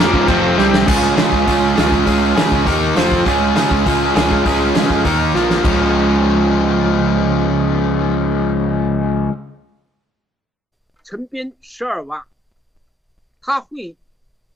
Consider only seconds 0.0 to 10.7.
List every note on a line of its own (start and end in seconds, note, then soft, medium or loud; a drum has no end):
0.00 0.12 F2 loud
0.00 0.28 A#2 medium
0.00 0.26 F3 medium
0.00 0.28 A#3 loud
0.00 0.27 C#4 medium
0.00 0.27 F4 loud
0.00 0.27 A#4 loud
0.14 0.27 G#2 loud
0.14 kick medium
0.27 0.55 F1 loud
0.27 0.56 F2 loud
0.27 0.55 C3 medium
0.27 0.56 F3 loud
0.27 0.57 C4 loud
0.27 0.57 F4 loud
0.27 0.57 C5 loud
0.27 kick loud
0.27 crash medium
0.57 0.84 C2 medium
0.57 0.86 C3 loud
0.57 0.87 G3 loud
0.57 0.87 C4 loud
0.57 0.87 G4 loud
0.57 snare medium
0.74 snare loud
0.86 1.12 C#2 medium
0.86 1.17 C#3 medium
0.86 1.17 G#3 medium
0.86 1.16 C#4 medium
0.86 1.15 F4 medium
0.86 1.15 G#4 medium
0.86 kick loud
0.86 crash loud
1.16 1.29 C#3 medium
1.16 1.44 C#3 medium
1.16 1.45 G#3 loud
1.16 1.46 C#4 loud
1.16 1.46 F4 loud
1.16 1.47 G#4 loud
1.16 snare loud
1.16 open hi-hat medium
1.32 1.44 C#2 medium
1.32 kick medium
1.46 1.72 C#2 loud
1.46 1.77 C#3 medium
1.46 1.76 G#3 medium
1.46 1.76 C#4 medium
1.46 1.75 F4 medium
1.46 1.74 G#4 loud
1.46 kick loud
1.46 open hi-hat medium
1.76 2.01 C#2 medium
1.76 2.04 C#3 medium
1.76 2.05 G#3 medium
1.76 2.05 C#4 medium
1.76 2.06 F4 medium
1.76 2.07 G#4 medium
1.76 snare loud
1.76 open hi-hat medium
1.92 kick medium
2.05 2.31 C#2 medium
2.05 2.37 C#3 medium
2.05 2.37 G#3 medium
2.05 2.36 C#4 medium
2.05 2.36 F4 medium
2.05 2.35 G#4 loud
2.05 kick medium
2.05 open hi-hat medium
2.36 2.49 C#3 medium
2.36 2.65 C#3 medium
2.36 2.66 G#3 medium
2.36 2.65 C#4 loud
2.36 2.65 F4 loud
2.36 2.65 G#4 loud
2.36 snare loud
2.36 open hi-hat medium
2.52 2.64 C#2 medium
2.52 kick medium
2.65 2.91 D#2 loud
2.65 2.94 D#3 medium
2.65 2.94 A#3 loud
2.65 2.95 D#4 loud
2.65 2.95 A#4 loud
2.65 kick medium
2.65 open hi-hat medium
2.96 3.20 F1 medium
2.96 3.24 F3 loud
2.96 3.25 C4 loud
2.96 3.25 F4 loud
2.96 3.25 C5 loud
2.96 snare loud
2.96 open hi-hat medium
3.12 kick medium
3.26 3.51 C#2 loud
3.26 3.57 C#3 medium
3.26 3.56 G#3 medium
3.26 3.56 C#4 medium
3.26 3.55 F4 medium
3.26 3.54 G#4 medium
3.26 kick loud
3.26 open hi-hat medium
3.56 3.68 C#3 medium
3.56 3.84 C#3 medium
3.56 3.86 G#3 medium
3.56 3.86 C#4 medium
3.56 3.87 F4 loud
3.56 3.87 G#4 loud
3.56 snare medium
3.56 open hi-hat medium
3.71 3.83 C#2 medium
3.71 kick medium
3.86 4.10 C#2 medium
3.86 4.16 C#3 medium
3.86 4.16 G#3 medium
3.86 4.16 C#4 medium
3.86 4.15 F4 medium
3.86 4.14 G#4 medium
3.86 kick medium
3.86 open hi-hat medium
4.15 4.40 C#2 medium
4.15 4.44 C#3 medium
4.15 4.44 G#3 medium
4.15 4.45 C#4 medium
4.15 4.46 F4 medium
4.15 4.46 G#4 medium
4.15 snare loud
4.15 open hi-hat medium
4.31 kick medium
4.45 4.70 C#2 medium
4.45 4.76 C#3 medium
4.45 4.75 G#3 medium
4.45 4.74 C#4 medium
4.45 4.74 F4 medium
4.45 4.73 G#4 medium
4.45 kick medium
4.45 open hi-hat medium
4.74 4.87 C#3 medium
4.74 5.04 C#3 medium
4.74 5.04 G#3 medium
4.74 5.04 C#4 medium
4.74 5.04 F4 loud
4.74 5.03 G#4 loud
4.74 snare loud
4.74 open hi-hat medium
4.90 5.02 F2 medium
4.90 kick medium
5.05 5.29 D#2 medium
5.05 5.33 D#3 medium
5.05 5.34 A#3 medium
5.05 5.34 D#4 medium
5.05 5.34 A#4 medium
5.05 kick medium
5.05 open hi-hat medium
5.34 5.58 A#1 medium
5.34 5.63 A#2 medium
5.34 5.63 F3 medium
5.34 5.64 A#3 loud
5.34 5.64 F4 loud
5.34 snare medium
5.50 snare medium
5.63 9.26 C#2 medium
5.63 9.28 C#3 medium
5.63 9.30 F3 medium
5.63 9.30 G#3 medium
5.63 9.32 C#4 medium
5.63 kick loud
5.63 crash medium
5.67 9.32 F4 medium